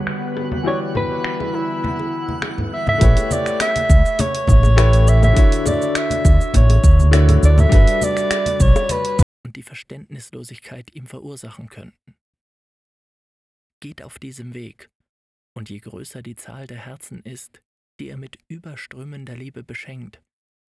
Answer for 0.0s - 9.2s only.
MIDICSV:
0, 0, Header, 1, 7, 480
1, 0, Start_track
1, 0, Tempo, 588235
1, 539, Time_signature, 4, 2, 24, 8
1, 7529, End_track
2, 0, Start_track
2, 0, Title_t, "Synth texture"
2, 0, Program_c, 0, 99
2, 0, Note_on_c, 0, 78, 75
2, 2468, Note_off_c, 0, 78, 0
2, 7529, End_track
3, 0, Start_track
3, 0, Title_t, "Soprano saxophone"
3, 0, Program_c, 1, 64
3, 549, Note_on_c, 1, 73, 96
3, 655, Note_off_c, 1, 73, 0
3, 789, Note_on_c, 1, 71, 101
3, 1265, Note_on_c, 1, 64, 83
3, 1278, Note_off_c, 1, 71, 0
3, 2222, Note_off_c, 1, 64, 0
3, 2229, Note_on_c, 1, 76, 91
3, 2342, Note_off_c, 1, 76, 0
3, 2356, Note_on_c, 1, 76, 107
3, 2711, Note_on_c, 1, 74, 98
3, 2724, Note_off_c, 1, 76, 0
3, 2945, Note_off_c, 1, 74, 0
3, 2949, Note_on_c, 1, 76, 108
3, 3430, Note_on_c, 1, 73, 104
3, 3442, Note_off_c, 1, 76, 0
3, 4152, Note_on_c, 1, 76, 98
3, 4164, Note_off_c, 1, 73, 0
3, 4272, Note_off_c, 1, 76, 0
3, 4277, Note_on_c, 1, 76, 106
3, 4600, Note_off_c, 1, 76, 0
3, 4629, Note_on_c, 1, 74, 94
3, 4873, Note_on_c, 1, 76, 100
3, 4886, Note_off_c, 1, 74, 0
3, 5346, Note_off_c, 1, 76, 0
3, 5357, Note_on_c, 1, 73, 81
3, 5816, Note_off_c, 1, 73, 0
3, 6077, Note_on_c, 1, 74, 99
3, 6202, Note_on_c, 1, 76, 116
3, 6214, Note_off_c, 1, 74, 0
3, 6557, Note_on_c, 1, 74, 111
3, 6569, Note_off_c, 1, 76, 0
3, 7036, Note_on_c, 1, 73, 96
3, 7048, Note_off_c, 1, 74, 0
3, 7274, Note_on_c, 1, 71, 96
3, 7286, Note_off_c, 1, 73, 0
3, 7523, Note_off_c, 1, 71, 0
3, 7529, End_track
4, 0, Start_track
4, 0, Title_t, "Grand piano"
4, 0, Program_c, 2, 0
4, 0, Control_c, 2, 64, 127
4, 0, Note_on_c, 2, 55, 66
4, 0, Note_on_c, 2, 62, 60
4, 0, Note_on_c, 2, 66, 65
4, 0, Note_on_c, 2, 69, 65
4, 0, Note_on_c, 2, 71, 75
4, 501, Note_off_c, 2, 55, 0
4, 506, Note_off_c, 2, 62, 0
4, 512, Note_off_c, 2, 66, 0
4, 514, Note_on_c, 2, 52, 70
4, 517, Note_off_c, 2, 69, 0
4, 522, Note_off_c, 2, 71, 0
4, 525, Note_on_c, 2, 64, 63
4, 535, Note_on_c, 2, 66, 64
4, 546, Note_on_c, 2, 67, 63
4, 547, Control_c, 2, 64, 0
4, 556, Note_on_c, 2, 74, 77
4, 679, Control_c, 2, 64, 127
4, 2419, Note_off_c, 2, 52, 0
4, 2425, Note_off_c, 2, 64, 0
4, 2430, Note_off_c, 2, 66, 0
4, 2433, Note_on_c, 2, 57, 88
4, 2435, Note_off_c, 2, 67, 0
4, 2440, Note_off_c, 2, 74, 0
4, 2445, Note_on_c, 2, 64, 77
4, 2455, Note_on_c, 2, 67, 77
4, 2465, Note_on_c, 2, 71, 78
4, 2470, Control_c, 2, 64, 0
4, 2475, Note_on_c, 2, 73, 95
4, 2622, Control_c, 2, 64, 127
4, 3859, Note_off_c, 2, 57, 0
4, 3865, Note_off_c, 2, 64, 0
4, 3870, Note_off_c, 2, 67, 0
4, 3875, Note_off_c, 2, 71, 0
4, 3880, Note_off_c, 2, 73, 0
4, 3884, Note_on_c, 2, 57, 94
4, 3890, Note_on_c, 2, 64, 86
4, 3894, Note_on_c, 2, 67, 85
4, 3900, Note_on_c, 2, 71, 83
4, 3905, Note_on_c, 2, 73, 107
4, 4344, Note_off_c, 2, 57, 0
4, 4347, Note_off_c, 2, 64, 0
4, 4349, Note_off_c, 2, 67, 0
4, 4352, Note_on_c, 2, 50, 85
4, 4353, Note_off_c, 2, 71, 0
4, 4355, Note_off_c, 2, 73, 0
4, 4363, Note_on_c, 2, 62, 82
4, 4372, Note_on_c, 2, 64, 83
4, 4384, Note_on_c, 2, 66, 77
4, 4390, Control_c, 2, 64, 0
4, 4394, Note_on_c, 2, 73, 95
4, 4514, Control_c, 2, 64, 127
4, 5779, Note_off_c, 2, 50, 0
4, 5784, Note_off_c, 2, 62, 0
4, 5789, Note_off_c, 2, 64, 0
4, 5794, Note_off_c, 2, 66, 0
4, 5799, Note_off_c, 2, 73, 0
4, 5803, Note_on_c, 2, 50, 96
4, 5809, Note_on_c, 2, 62, 86
4, 5814, Note_on_c, 2, 64, 86
4, 5820, Note_on_c, 2, 66, 82
4, 5825, Note_on_c, 2, 73, 99
4, 6264, Note_off_c, 2, 50, 0
4, 6267, Note_off_c, 2, 62, 0
4, 6269, Note_off_c, 2, 64, 0
4, 6272, Note_off_c, 2, 66, 0
4, 6275, Note_off_c, 2, 73, 0
4, 6276, Note_on_c, 2, 55, 89
4, 6285, Note_on_c, 2, 62, 79
4, 6297, Note_on_c, 2, 66, 76
4, 6307, Note_on_c, 2, 69, 81
4, 6309, Control_c, 2, 64, 0
4, 6317, Note_on_c, 2, 71, 94
4, 6470, Control_c, 2, 64, 127
4, 7529, Note_off_c, 2, 55, 0
4, 7529, Note_off_c, 2, 62, 0
4, 7529, Note_off_c, 2, 66, 0
4, 7529, Note_off_c, 2, 69, 0
4, 7529, Note_off_c, 2, 71, 0
4, 7529, End_track
5, 0, Start_track
5, 0, Title_t, "Analog synth pad"
5, 0, Program_c, 3, 89
5, 0, Note_on_c, 3, 50, 77
5, 0, Note_on_c, 3, 55, 73
5, 0, Note_on_c, 3, 59, 69
5, 0, Note_on_c, 3, 66, 70
5, 0, Note_on_c, 3, 71, 89
5, 519, Note_off_c, 3, 66, 0
5, 535, Note_on_c, 3, 64, 75
5, 2425, Note_off_c, 3, 55, 0
5, 2425, Note_off_c, 3, 59, 0
5, 2425, Note_off_c, 3, 71, 0
5, 2427, Note_off_c, 3, 50, 0
5, 2438, Note_off_c, 3, 64, 0
5, 7529, End_track
6, 0, Start_track
6, 0, Title_t, "Fretless electric bass"
6, 0, Program_c, 4, 35
6, 2459, Note_on_c, 4, 33, 92
6, 2550, Note_off_c, 4, 33, 0
6, 3179, Note_on_c, 4, 37, 105
6, 3270, Note_off_c, 4, 37, 0
6, 3660, Note_on_c, 4, 33, 84
6, 4329, Note_off_c, 4, 33, 0
6, 5100, Note_on_c, 4, 38, 107
6, 5191, Note_off_c, 4, 38, 0
6, 5341, Note_on_c, 4, 33, 103
6, 5516, Note_off_c, 4, 33, 0
6, 5579, Note_on_c, 4, 38, 77
6, 6008, Note_off_c, 4, 38, 0
6, 6058, Note_on_c, 4, 38, 101
6, 6235, Note_off_c, 4, 38, 0
6, 6299, Note_on_c, 4, 31, 89
6, 6390, Note_off_c, 4, 31, 0
6, 7019, Note_on_c, 4, 35, 104
6, 7110, Note_off_c, 4, 35, 0
6, 7500, Note_on_c, 4, 31, 85
6, 7529, Note_off_c, 4, 31, 0
6, 7529, End_track
7, 0, Start_track
7, 0, Title_t, "Drums"
7, 56, Note_on_c, 9, 26, 85
7, 138, Note_off_c, 9, 26, 0
7, 299, Note_on_c, 9, 60, 67
7, 381, Note_off_c, 9, 60, 0
7, 421, Note_on_c, 9, 63, 90
7, 502, Note_off_c, 9, 63, 0
7, 774, Note_on_c, 9, 60, 47
7, 776, Note_on_c, 9, 63, 83
7, 781, Note_on_c, 9, 64, 70
7, 856, Note_off_c, 9, 60, 0
7, 858, Note_off_c, 9, 63, 0
7, 862, Note_off_c, 9, 64, 0
7, 1015, Note_on_c, 9, 26, 89
7, 1097, Note_off_c, 9, 26, 0
7, 1144, Note_on_c, 9, 60, 58
7, 1147, Note_on_c, 9, 63, 48
7, 1226, Note_off_c, 9, 60, 0
7, 1228, Note_off_c, 9, 63, 0
7, 1504, Note_on_c, 9, 63, 85
7, 1585, Note_off_c, 9, 63, 0
7, 1627, Note_on_c, 9, 60, 36
7, 1708, Note_off_c, 9, 60, 0
7, 1865, Note_on_c, 9, 63, 65
7, 1947, Note_off_c, 9, 63, 0
7, 1976, Note_on_c, 9, 26, 87
7, 1978, Note_on_c, 9, 60, 60
7, 2058, Note_off_c, 9, 26, 0
7, 2059, Note_off_c, 9, 60, 0
7, 2107, Note_on_c, 9, 64, 68
7, 2189, Note_off_c, 9, 64, 0
7, 2340, Note_on_c, 9, 63, 74
7, 2343, Note_on_c, 9, 64, 74
7, 2422, Note_off_c, 9, 63, 0
7, 2425, Note_off_c, 9, 64, 0
7, 2457, Note_on_c, 9, 46, 67
7, 2459, Note_on_c, 9, 36, 123
7, 2461, Note_on_c, 9, 69, 42
7, 2539, Note_off_c, 9, 46, 0
7, 2541, Note_off_c, 9, 36, 0
7, 2542, Note_off_c, 9, 69, 0
7, 2585, Note_on_c, 9, 46, 45
7, 2588, Note_on_c, 9, 69, 31
7, 2589, Note_on_c, 9, 60, 59
7, 2666, Note_off_c, 9, 46, 0
7, 2670, Note_off_c, 9, 69, 0
7, 2671, Note_off_c, 9, 60, 0
7, 2699, Note_on_c, 9, 63, 89
7, 2701, Note_on_c, 9, 69, 78
7, 2781, Note_off_c, 9, 63, 0
7, 2783, Note_off_c, 9, 69, 0
7, 2825, Note_on_c, 9, 26, 34
7, 2829, Note_on_c, 9, 69, 33
7, 2907, Note_off_c, 9, 26, 0
7, 2910, Note_off_c, 9, 69, 0
7, 2938, Note_on_c, 9, 26, 102
7, 2938, Note_on_c, 9, 46, 73
7, 2942, Note_on_c, 9, 69, 41
7, 2944, Note_on_c, 9, 60, 78
7, 3020, Note_off_c, 9, 26, 0
7, 3020, Note_off_c, 9, 46, 0
7, 3023, Note_off_c, 9, 69, 0
7, 3026, Note_off_c, 9, 60, 0
7, 3066, Note_on_c, 9, 46, 48
7, 3068, Note_on_c, 9, 63, 64
7, 3070, Note_on_c, 9, 69, 32
7, 3147, Note_off_c, 9, 46, 0
7, 3150, Note_off_c, 9, 63, 0
7, 3151, Note_off_c, 9, 69, 0
7, 3179, Note_on_c, 9, 36, 97
7, 3182, Note_on_c, 9, 69, 80
7, 3261, Note_off_c, 9, 36, 0
7, 3263, Note_off_c, 9, 69, 0
7, 3310, Note_on_c, 9, 69, 35
7, 3391, Note_off_c, 9, 69, 0
7, 3418, Note_on_c, 9, 46, 77
7, 3418, Note_on_c, 9, 60, 56
7, 3422, Note_on_c, 9, 69, 48
7, 3423, Note_on_c, 9, 63, 97
7, 3499, Note_off_c, 9, 60, 0
7, 3500, Note_off_c, 9, 46, 0
7, 3503, Note_off_c, 9, 69, 0
7, 3505, Note_off_c, 9, 63, 0
7, 3546, Note_on_c, 9, 46, 49
7, 3628, Note_off_c, 9, 46, 0
7, 3651, Note_on_c, 9, 64, 90
7, 3660, Note_on_c, 9, 36, 98
7, 3664, Note_on_c, 9, 69, 78
7, 3733, Note_off_c, 9, 64, 0
7, 3741, Note_off_c, 9, 36, 0
7, 3745, Note_off_c, 9, 69, 0
7, 3779, Note_on_c, 9, 60, 74
7, 3787, Note_on_c, 9, 63, 66
7, 3789, Note_on_c, 9, 69, 35
7, 3861, Note_off_c, 9, 60, 0
7, 3868, Note_off_c, 9, 63, 0
7, 3871, Note_off_c, 9, 69, 0
7, 3899, Note_on_c, 9, 26, 101
7, 3899, Note_on_c, 9, 46, 70
7, 3903, Note_on_c, 9, 69, 45
7, 3981, Note_off_c, 9, 26, 0
7, 3981, Note_off_c, 9, 46, 0
7, 3985, Note_off_c, 9, 69, 0
7, 4025, Note_on_c, 9, 46, 48
7, 4029, Note_on_c, 9, 69, 30
7, 4107, Note_off_c, 9, 46, 0
7, 4111, Note_off_c, 9, 69, 0
7, 4141, Note_on_c, 9, 69, 73
7, 4223, Note_off_c, 9, 69, 0
7, 4265, Note_on_c, 9, 60, 52
7, 4267, Note_on_c, 9, 63, 97
7, 4268, Note_on_c, 9, 69, 32
7, 4347, Note_off_c, 9, 60, 0
7, 4348, Note_off_c, 9, 63, 0
7, 4350, Note_off_c, 9, 69, 0
7, 4378, Note_on_c, 9, 46, 67
7, 4379, Note_on_c, 9, 36, 120
7, 4381, Note_on_c, 9, 69, 45
7, 4459, Note_off_c, 9, 46, 0
7, 4461, Note_off_c, 9, 36, 0
7, 4463, Note_off_c, 9, 69, 0
7, 4506, Note_on_c, 9, 46, 45
7, 4510, Note_on_c, 9, 69, 31
7, 4588, Note_off_c, 9, 46, 0
7, 4592, Note_off_c, 9, 69, 0
7, 4615, Note_on_c, 9, 60, 76
7, 4620, Note_on_c, 9, 64, 72
7, 4622, Note_on_c, 9, 69, 80
7, 4623, Note_on_c, 9, 63, 83
7, 4697, Note_off_c, 9, 60, 0
7, 4702, Note_off_c, 9, 64, 0
7, 4703, Note_off_c, 9, 69, 0
7, 4705, Note_off_c, 9, 63, 0
7, 4748, Note_on_c, 9, 69, 36
7, 4829, Note_off_c, 9, 69, 0
7, 4858, Note_on_c, 9, 26, 100
7, 4858, Note_on_c, 9, 46, 67
7, 4861, Note_on_c, 9, 69, 47
7, 4939, Note_off_c, 9, 26, 0
7, 4939, Note_off_c, 9, 46, 0
7, 4943, Note_off_c, 9, 69, 0
7, 4981, Note_on_c, 9, 63, 70
7, 4986, Note_on_c, 9, 46, 44
7, 4989, Note_on_c, 9, 69, 33
7, 5062, Note_off_c, 9, 63, 0
7, 5067, Note_off_c, 9, 46, 0
7, 5071, Note_off_c, 9, 69, 0
7, 5099, Note_on_c, 9, 36, 106
7, 5100, Note_on_c, 9, 60, 56
7, 5101, Note_on_c, 9, 69, 84
7, 5181, Note_off_c, 9, 36, 0
7, 5182, Note_off_c, 9, 60, 0
7, 5183, Note_off_c, 9, 69, 0
7, 5229, Note_on_c, 9, 69, 34
7, 5311, Note_off_c, 9, 69, 0
7, 5335, Note_on_c, 9, 63, 102
7, 5339, Note_on_c, 9, 46, 70
7, 5342, Note_on_c, 9, 69, 50
7, 5417, Note_off_c, 9, 63, 0
7, 5420, Note_off_c, 9, 46, 0
7, 5424, Note_off_c, 9, 69, 0
7, 5465, Note_on_c, 9, 46, 46
7, 5467, Note_on_c, 9, 60, 69
7, 5547, Note_off_c, 9, 46, 0
7, 5549, Note_off_c, 9, 60, 0
7, 5579, Note_on_c, 9, 36, 106
7, 5581, Note_on_c, 9, 69, 83
7, 5660, Note_off_c, 9, 36, 0
7, 5663, Note_off_c, 9, 69, 0
7, 5709, Note_on_c, 9, 63, 67
7, 5709, Note_on_c, 9, 69, 34
7, 5790, Note_off_c, 9, 63, 0
7, 5791, Note_off_c, 9, 69, 0
7, 5819, Note_on_c, 9, 26, 104
7, 5819, Note_on_c, 9, 46, 65
7, 5822, Note_on_c, 9, 69, 47
7, 5900, Note_off_c, 9, 26, 0
7, 5900, Note_off_c, 9, 46, 0
7, 5904, Note_off_c, 9, 69, 0
7, 5944, Note_on_c, 9, 64, 91
7, 5946, Note_on_c, 9, 46, 47
7, 5949, Note_on_c, 9, 60, 59
7, 5950, Note_on_c, 9, 69, 35
7, 6026, Note_off_c, 9, 64, 0
7, 6028, Note_off_c, 9, 46, 0
7, 6031, Note_off_c, 9, 60, 0
7, 6032, Note_off_c, 9, 69, 0
7, 6063, Note_on_c, 9, 69, 80
7, 6145, Note_off_c, 9, 69, 0
7, 6183, Note_on_c, 9, 64, 93
7, 6186, Note_on_c, 9, 63, 94
7, 6190, Note_on_c, 9, 69, 33
7, 6264, Note_off_c, 9, 64, 0
7, 6267, Note_off_c, 9, 63, 0
7, 6271, Note_off_c, 9, 69, 0
7, 6298, Note_on_c, 9, 60, 82
7, 6299, Note_on_c, 9, 36, 125
7, 6299, Note_on_c, 9, 46, 68
7, 6303, Note_on_c, 9, 69, 47
7, 6380, Note_off_c, 9, 60, 0
7, 6381, Note_off_c, 9, 36, 0
7, 6381, Note_off_c, 9, 46, 0
7, 6384, Note_off_c, 9, 69, 0
7, 6426, Note_on_c, 9, 46, 44
7, 6429, Note_on_c, 9, 69, 33
7, 6507, Note_off_c, 9, 46, 0
7, 6511, Note_off_c, 9, 69, 0
7, 6540, Note_on_c, 9, 63, 84
7, 6542, Note_on_c, 9, 69, 81
7, 6621, Note_off_c, 9, 63, 0
7, 6624, Note_off_c, 9, 69, 0
7, 6664, Note_on_c, 9, 26, 33
7, 6668, Note_on_c, 9, 69, 38
7, 6746, Note_off_c, 9, 26, 0
7, 6749, Note_off_c, 9, 69, 0
7, 6778, Note_on_c, 9, 26, 106
7, 6778, Note_on_c, 9, 46, 67
7, 6780, Note_on_c, 9, 60, 47
7, 6782, Note_on_c, 9, 69, 44
7, 6860, Note_off_c, 9, 26, 0
7, 6860, Note_off_c, 9, 46, 0
7, 6861, Note_off_c, 9, 60, 0
7, 6863, Note_off_c, 9, 69, 0
7, 6902, Note_on_c, 9, 63, 66
7, 6905, Note_on_c, 9, 46, 44
7, 6909, Note_on_c, 9, 69, 34
7, 6984, Note_off_c, 9, 63, 0
7, 6987, Note_off_c, 9, 46, 0
7, 6990, Note_off_c, 9, 69, 0
7, 7019, Note_on_c, 9, 36, 113
7, 7019, Note_on_c, 9, 69, 81
7, 7101, Note_off_c, 9, 36, 0
7, 7101, Note_off_c, 9, 69, 0
7, 7146, Note_on_c, 9, 69, 33
7, 7147, Note_on_c, 9, 60, 82
7, 7228, Note_off_c, 9, 69, 0
7, 7229, Note_off_c, 9, 60, 0
7, 7255, Note_on_c, 9, 63, 83
7, 7256, Note_on_c, 9, 46, 69
7, 7260, Note_on_c, 9, 69, 46
7, 7337, Note_off_c, 9, 63, 0
7, 7338, Note_off_c, 9, 46, 0
7, 7341, Note_off_c, 9, 69, 0
7, 7382, Note_on_c, 9, 46, 45
7, 7464, Note_off_c, 9, 46, 0
7, 7499, Note_on_c, 9, 36, 107
7, 7499, Note_on_c, 9, 64, 87
7, 7499, Note_on_c, 9, 69, 84
7, 7529, Note_off_c, 9, 36, 0
7, 7529, Note_off_c, 9, 64, 0
7, 7529, Note_off_c, 9, 69, 0
7, 7529, End_track
0, 0, End_of_file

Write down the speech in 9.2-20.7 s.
und die Verständnislosigkeit ihm verursachen könnten. Geht auf diesem Weg, und je größer die Zahl der Herzen ist, die er mit überströmender Liebe beschenkt,